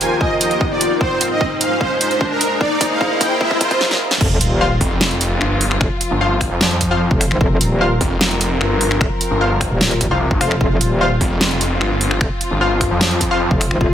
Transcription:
0.00 0.99 D#2 medium
0.00 0.99 D#3 medium
0.00 1.65 D#4 medium
0.00 0.98 G4 medium
0.00 0.99 A#4 medium
0.00 1.65 A#4 medium
0.00 0.14 G#5 medium
0.00 closed hi-hat medium
0.00 riser medium
0.13 1.65 F5 medium
0.21 0.34 D#5 medium
0.21 kick medium
0.41 0.61 D#5 loud
0.41 closed hi-hat medium
0.51 closed hi-hat soft
0.61 kick loud
0.71 0.91 D5 loud
0.81 closed hi-hat medium
1.01 2.59 G#2 medium
1.01 2.59 G#3 medium
1.01 2.59 D#4 medium
1.01 2.93 G#4 loud
1.01 1.21 C5 loud
1.01 2.59 C5 medium
1.01 kick loud
1.08 2.61 D#5 loud
1.21 closed hi-hat medium
1.31 1.51 D#5 medium
1.41 kick loud
1.61 1.74 F5 medium
1.61 closed hi-hat medium
1.81 1.94 C5 medium
1.81 kick loud
2.01 2.21 C5 loud
2.01 closed hi-hat medium
2.11 closed hi-hat soft
2.21 kick loud
2.31 2.51 A#4 medium
2.41 closed hi-hat medium
2.61 3.40 A#2 medium
2.61 4.19 A#3 medium
2.61 3.40 D4 medium
2.61 4.19 C5 medium
2.61 2.81 D5 loud
2.61 kick loud
2.81 kick loud
2.81 closed hi-hat medium
2.91 3.11 F5 loud
3.01 kick loud
3.21 3.34 G5 medium
3.21 kick loud
3.21 closed hi-hat medium
3.41 4.20 C3 medium
3.41 4.20 E4 medium
3.41 3.54 E5 medium
3.41 kick loud
3.51 kick medium
3.61 3.81 C5 loud
3.61 kick loud
3.61 closed hi-hat medium
3.71 kick loud
3.71 closed hi-hat soft
3.81 snare medium
3.91 snare medium
4.11 snare medium
4.21 4.39 F1 loud
4.21 13.93 F3 medium
4.21 13.93 C4 medium
4.21 7.40 F4 medium
4.21 13.93 F4 medium
4.21 kick loud
4.21 crash loud
4.21 sub drop medium
4.41 4.79 D#1 loud
4.41 closed hi-hat medium
4.61 4.68 F4 loud
4.61 4.68 C5 medium
4.61 4.68 F5 loud
4.81 4.99 F1 loud
4.81 kick medium
4.81 open hi-hat medium
5.01 5.39 F1 medium
5.01 snare loud
5.11 closed hi-hat soft
5.21 closed hi-hat medium
5.41 5.79 G1 loud
5.41 finger snap soft
5.61 open hi-hat loud
5.71 finger snap soft
5.81 5.89 F1 loud
5.81 finger snap medium
5.81 kick loud
6.01 closed hi-hat medium
6.11 6.49 G1 loud
6.21 6.89 F4 medium
6.21 6.89 C5 medium
6.21 6.89 F5 loud
6.41 finger snap medium
6.41 kick medium
6.41 open hi-hat medium
6.51 7.09 F2 loud
6.61 snare loud
6.71 closed hi-hat soft
6.81 kick medium
6.81 closed hi-hat medium
6.91 7.02 F4 medium
6.91 7.02 C5 medium
6.91 7.02 F5 loud
7.11 7.29 F1 medium
7.11 kick loud
7.21 finger snap medium
7.21 open hi-hat medium
7.31 7.39 G#1 loud
7.31 finger snap soft
7.41 7.59 F1 loud
7.41 10.60 A#4 medium
7.41 kick loud
7.61 7.99 D#1 loud
7.61 closed hi-hat medium
7.81 7.88 F4 loud
7.81 7.88 C5 medium
7.81 7.88 F5 loud
8.01 8.19 F1 loud
8.01 kick medium
8.01 open hi-hat medium
8.21 8.59 F1 loud
8.21 snare loud
8.31 closed hi-hat soft
8.41 closed hi-hat medium
8.61 8.99 G1 loud
8.61 finger snap medium
8.81 open hi-hat medium
8.91 finger snap soft
9.01 9.09 F1 loud
9.01 finger snap medium
9.01 kick loud
9.21 closed hi-hat medium
9.31 9.69 G1 loud
9.41 10.09 F4 medium
9.41 10.09 C5 medium
9.41 10.09 F5 loud
9.61 finger snap medium
9.61 kick medium
9.61 open hi-hat medium
9.71 10.09 D#1 loud
9.81 snare loud
9.91 closed hi-hat soft
10.01 kick medium
10.01 closed hi-hat medium
10.11 10.29 C2 medium
10.11 10.18 F4 medium
10.11 10.18 C5 medium
10.11 10.18 F5 medium
10.31 10.39 G1 loud
10.31 kick loud
10.41 10.59 F1 medium
10.41 10.52 F4 loud
10.41 10.52 C5 medium
10.41 10.52 F5 loud
10.41 finger snap medium
10.41 open hi-hat medium
10.51 finger snap medium
10.61 10.79 F1 loud
10.61 13.80 F4 medium
10.61 kick loud
10.81 11.19 D#1 loud
10.81 closed hi-hat medium
11.01 11.08 F4 loud
11.01 11.08 C5 medium
11.01 11.08 F5 loud
11.21 11.39 F1 loud
11.21 kick medium
11.21 open hi-hat medium
11.41 11.79 F1 loud
11.41 snare loud
11.51 closed hi-hat soft
11.61 closed hi-hat medium
11.81 12.19 G1 loud
11.81 finger snap medium
12.01 open hi-hat medium
12.11 finger snap medium
12.21 12.29 F1 medium
12.21 finger snap medium
12.21 kick loud
12.41 closed hi-hat medium
12.51 12.89 G1 loud
12.61 13.29 F4 medium
12.61 13.29 C5 medium
12.61 13.29 F5 loud
12.81 finger snap medium
12.81 kick medium
12.81 open hi-hat medium
12.91 13.49 F2 loud
13.01 snare loud
13.11 closed hi-hat soft
13.21 kick medium
13.21 closed hi-hat medium
13.31 13.42 F4 medium
13.31 13.42 C5 medium
13.31 13.42 F5 loud
13.51 13.69 F1 loud
13.51 kick loud
13.61 finger snap medium
13.61 open hi-hat medium
13.71 13.79 G#1 loud
13.71 finger snap medium
13.81 13.93 F1 loud
13.81 13.93 G#4 medium
13.81 kick loud

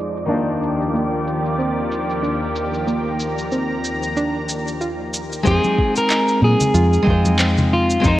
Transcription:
0.00 0.26 F2 medium
0.00 0.26 F3 medium
0.00 0.25 G#3 medium
0.00 0.26 G#3 medium
0.00 0.25 C4 medium
0.00 0.26 D#4 medium
0.00 0.27 F4 medium
0.00 0.28 C5 medium
0.00 5.48 D5 medium
0.00 5.48 D6 medium
0.17 shaker soft
0.26 5.41 D#3 medium
0.26 5.41 A#3 medium
0.26 5.42 D4 medium
0.26 0.49 D4 medium
0.30 5.42 D#2 medium
0.30 5.42 D#3 medium
0.30 5.42 F3 medium
0.30 5.42 A#3 medium
0.30 5.43 D#4 medium
0.30 5.44 F4 medium
0.30 5.42 G4 medium
0.30 5.44 C5 medium
0.30 2.86 D5 medium
0.30 shaker soft
0.63 shaker medium
0.82 shaker soft
0.94 1.25 A#3 medium
0.94 shaker soft
1.27 shaker medium
1.45 shaker soft
1.59 1.88 C4 medium
1.59 shaker soft
1.92 shaker medium
2.10 shaker soft
2.23 2.43 D4 medium
2.23 shaker soft
2.55 shaker medium
2.74 shaker soft
2.87 3.18 A#3 medium
2.87 5.43 A#5 medium
2.87 shaker soft
3.20 shaker medium
3.38 shaker soft
3.52 3.82 C4 medium
3.52 shaker soft
3.85 shaker medium
4.03 shaker soft
4.17 4.36 D4 loud
4.17 shaker soft
4.49 shaker medium
4.67 shaker soft
4.81 5.01 F4 medium
4.81 shaker soft
5.13 shaker medium
5.32 shaker soft
5.43 5.58 F2 medium
5.43 7.02 G#3 medium
5.43 7.03 C4 medium
5.43 5.76 C4 medium
5.43 7.04 D#4 medium
5.43 kick loud
5.43 shaker medium
5.47 7.05 F4 medium
5.47 5.97 G#4 loud
5.47 7.06 C5 loud
5.64 high conga medium
5.64 shaker soft
5.78 kick loud
5.96 6.40 A#4 loud
5.96 shaker medium
6.10 6.40 D#4 medium
6.10 clap medium
6.10 shaker medium
6.28 shaker soft
6.42 6.54 A#2 medium
6.42 7.36 G#4 loud
6.42 high conga medium
6.61 low conga medium
6.61 shaker medium
6.74 6.97 F2 loud
6.74 6.94 F4 loud
6.74 shaker medium
6.94 shaker soft
7.03 7.98 G#3 medium
7.03 7.99 C4 medium
7.03 8.00 D#4 medium
7.07 7.96 F2 medium
7.07 8.01 F4 medium
7.07 8.02 C5 loud
7.07 kick loud
7.25 high conga medium
7.25 shaker medium
7.39 7.70 C4 medium
7.39 clap loud
7.39 shaker medium
7.58 low conga loud
7.58 shaker soft
7.73 8.06 F4 medium
7.90 shaker medium
8.00 8.19 G#3 medium
8.00 8.19 C4 medium
8.00 8.19 D#4 medium
8.04 8.16 F2 medium
8.04 8.19 D#4 medium
8.04 8.19 F4 medium
8.04 8.19 C5 loud
8.04 kick loud
8.04 shaker medium

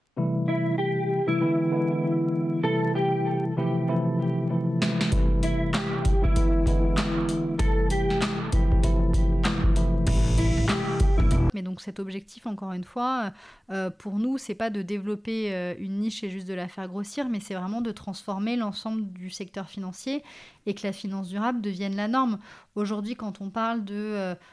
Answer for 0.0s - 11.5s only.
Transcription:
0.16 1.18 C3 medium
0.16 1.18 E3 medium
0.16 1.18 G3 medium
0.16 1.18 A3 medium
0.16 1.19 E4 loud
0.48 0.76 E4 medium
0.78 1.25 G4 medium
1.26 1.39 C3 medium
1.26 1.39 E3 medium
1.26 1.40 G3 medium
1.26 1.40 A3 medium
1.26 1.40 E4 medium
1.26 2.60 E4 medium
1.40 1.69 D3 medium
1.40 1.69 E3 medium
1.40 1.70 G#3 medium
1.40 1.70 B3 medium
1.40 1.70 E4 medium
1.71 2.58 D3 medium
1.71 2.58 E3 medium
1.71 2.59 G#3 medium
1.71 2.59 B3 medium
1.71 2.59 E4 medium
2.63 3.51 C3 medium
2.63 3.51 E3 medium
2.63 3.51 G3 medium
2.63 3.51 A3 medium
2.63 3.51 E4 loud
2.63 2.92 A4 loud
2.95 3.42 G4 medium
3.57 3.86 C3 medium
3.57 3.86 E3 medium
3.57 3.86 F3 medium
3.57 3.86 A3 medium
3.57 3.87 E4 loud
3.88 4.46 C3 medium
3.88 4.46 E3 medium
3.88 4.46 F3 medium
3.88 4.47 A3 medium
3.88 4.47 E4 loud
4.49 4.79 C3 medium
4.49 4.79 E3 medium
4.49 4.79 F3 medium
4.49 4.79 A3 medium
4.49 4.79 E4 medium
4.80 5.10 C3 medium
4.80 5.10 E3 medium
4.80 5.10 F3 medium
4.80 5.10 A3 medium
4.80 5.10 E4 medium
4.80 snare loud
5.01 snare medium
5.11 6.13 C3 medium
5.11 6.13 E3 medium
5.11 6.13 G3 medium
5.11 6.13 A3 medium
5.11 6.13 E4 loud
5.11 kick loud
5.11 closed hi-hat loud
5.43 5.71 E4 medium
5.43 closed hi-hat medium
5.73 6.20 G4 medium
5.73 snare loud
5.73 clap medium
5.73 closed hi-hat medium
6.05 kick medium
6.05 closed hi-hat medium
6.21 6.34 C3 medium
6.21 6.35 E3 medium
6.21 6.35 G3 medium
6.21 6.35 A3 medium
6.21 6.35 E4 loud
6.21 7.55 E4 medium
6.21 kick medium
6.35 6.64 D3 medium
6.35 6.65 E3 medium
6.35 6.65 G#3 medium
6.35 6.65 B3 medium
6.35 6.65 E4 medium
6.35 kick loud
6.35 closed hi-hat medium
6.66 7.53 D3 medium
6.66 7.53 E3 medium
6.66 7.54 G#3 medium
6.66 7.54 B3 medium
6.66 7.54 E4 loud
6.66 kick medium
6.66 closed hi-hat medium
6.98 snare loud
6.98 clap medium
6.98 closed hi-hat medium
7.29 closed hi-hat medium
7.58 8.46 C3 medium
7.58 8.46 E3 medium
7.58 8.46 G3 medium
7.58 8.46 A3 medium
7.58 8.46 E4 loud
7.58 7.87 A4 loud
7.58 kick loud
7.58 closed hi-hat loud
7.90 8.37 G4 medium
7.90 closed hi-hat medium
8.10 snare soft
8.22 snare loud
8.22 clap loud
8.22 closed hi-hat medium
8.52 8.81 C3 medium
8.52 8.81 E3 medium
8.52 8.81 F3 medium
8.52 8.81 A3 medium
8.52 8.82 E4 loud
8.52 kick medium
8.52 closed hi-hat medium
8.72 kick medium
8.83 9.41 C3 medium
8.83 9.41 E3 medium
8.83 9.41 F3 medium
8.83 9.41 A3 medium
8.83 9.42 E4 loud
8.83 kick medium
8.83 closed hi-hat medium
9.13 kick medium
9.13 closed hi-hat medium
9.44 9.73 C3 medium
9.44 9.74 E3 medium
9.44 9.74 F3 medium
9.44 9.74 A3 medium
9.44 9.74 E4 medium
9.44 snare loud
9.44 clap medium
9.44 closed hi-hat medium
9.63 kick medium
9.75 10.05 C3 medium
9.75 10.05 E3 medium
9.75 10.05 F3 medium
9.75 10.05 A3 medium
9.75 10.05 E4 medium
9.75 closed hi-hat medium
10.06 10.51 A1 loud
10.06 11.08 C3 medium
10.06 11.08 E3 medium
10.06 11.08 G3 medium
10.06 11.08 A3 medium
10.06 11.08 E4 loud
10.06 kick loud
10.06 closed hi-hat loud
10.06 crash medium
10.38 10.66 E4 medium
10.38 closed hi-hat medium
10.57 10.67 A1 medium
10.68 11.15 G4 medium
10.68 snare loud
10.68 clap loud
10.68 closed hi-hat medium
11.00 kick medium
11.00 closed hi-hat medium
11.16 11.30 G1 medium
11.16 11.29 C3 medium
11.16 11.29 E3 medium
11.16 11.30 G3 medium
11.16 11.30 A3 medium
11.16 11.50 E4 medium
11.16 11.30 E4 loud
11.16 kick loud
11.30 11.50 E1 medium
11.30 11.50 D3 medium
11.30 11.50 E3 medium
11.30 11.50 G#3 medium
11.30 11.50 B3 medium
11.30 11.50 E4 medium
11.30 kick loud
11.30 closed hi-hat medium

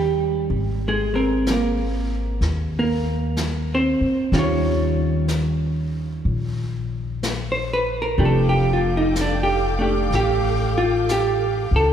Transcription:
0.00 0.46 D#2 medium
0.00 0.50 D#3 soft
0.00 0.81 G3 soft
0.00 0.50 C#4 soft
0.00 0.81 G4 soft
0.00 0.17 A#4 medium
0.50 2.37 G#1 medium
0.50 brush sweep soft
0.88 1.13 G#3 soft
0.88 1.45 G#4 soft
1.14 4.32 G#3 soft
1.14 3.73 C4 soft
1.14 1.49 A#4 soft
1.47 brush sweep soft
1.47 snare soft
1.47 hi-hat pedal soft
1.51 2.78 A#3 soft
1.51 2.78 A#4 medium
2.41 3.97 D#2 medium
2.41 brush sweep soft
2.41 snare soft
2.79 3.67 A#3 soft
2.79 3.67 A#4 soft
3.37 brush sweep soft
3.37 snare soft
3.37 hi-hat pedal soft
3.74 4.31 C4 soft
3.74 4.31 C5 soft
4.01 muted upright bass stroke soft
4.32 6.20 D#2 medium
4.32 8.18 D#3 soft
4.32 8.18 G3 soft
4.32 4.37 C#4 soft
4.32 8.19 F4 soft
4.32 brush sweep soft
4.32 snare soft
4.38 5.92 C#4 soft
4.38 5.92 C#5 medium
5.28 brush sweep soft
5.28 snare soft
5.28 hi-hat pedal soft
6.25 8.15 A#1 medium
6.25 brush sweep soft
7.23 brush sweep soft
7.23 snare soft
7.23 hi-hat pedal soft
7.52 7.73 C5 medium
7.73 7.95 B4 medium
8.02 8.18 A#4 medium
8.18 10.07 F1 medium
8.18 11.92 F3 soft
8.18 9.78 A3 soft
8.18 9.20 D4 soft
8.18 8.48 G4 soft
8.18 11.92 A4 medium
8.18 11.92 F5 soft
8.18 11.92 G5 medium
8.18 11.92 D6 medium
8.18 brush sweep soft
8.25 8.49 A4 medium
8.49 8.82 G4 medium
8.73 8.94 F4 soft
8.97 9.14 D#4 medium
9.16 brush sweep soft
9.16 snare soft
9.16 hi-hat pedal soft
9.21 9.50 D4 soft
9.43 9.64 G4 medium
9.79 11.92 A3 soft
9.79 11.92 D4 soft
9.79 10.14 G4 soft
10.11 11.69 A1 medium
10.11 brush sweep soft
10.11 snare soft
10.15 10.77 G4 medium
10.78 11.08 F4 medium
11.09 11.73 G4 medium
11.09 brush sweep soft
11.09 snare soft
11.09 hi-hat pedal soft
11.71 11.92 C#2 medium
11.76 11.92 A4 medium

